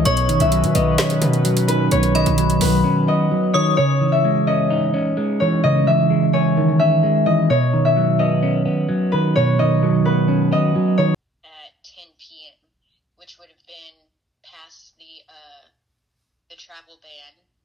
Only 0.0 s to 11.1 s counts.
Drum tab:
HH |xxxxxxx-xxxxxxx-|xxxxxxo---------|----------------|----------------|
SD |--------o-------|----------------|----------------|----------------|

HH |----------------|----------------|
SD |----------------|----------------|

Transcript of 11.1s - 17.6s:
at 10 p.m., which would have been past the uh, the travel ban